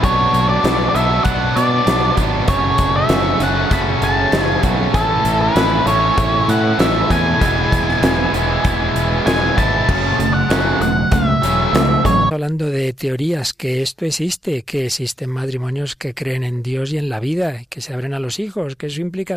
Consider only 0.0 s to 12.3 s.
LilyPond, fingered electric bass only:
\new Staff \with { instrumentName = "Fingered electric bass" } { \clef bass \time 4/4 \key fis \minor \tempo 4 = 97 b,,8 b,,8 b,,8 b,,8 b,,8 b,8 b,,8 gis,,8 | fis,,8 fis,,8 fis,,8 fis,,8 fis,,8 fis,,8 fis,,8 b,,8 | a,,8 a,,8 a,,8 a,,8 a,,8 a,8 a,,8 e,8 | e,,8 e,,8 e,,8 e,,8 e,,8 e,,8 e,,8 gis,,8 |
fis,,8 fis,,8 fis,,8 e,,8 cis,8 e,,8 cis,8 a,,8 | }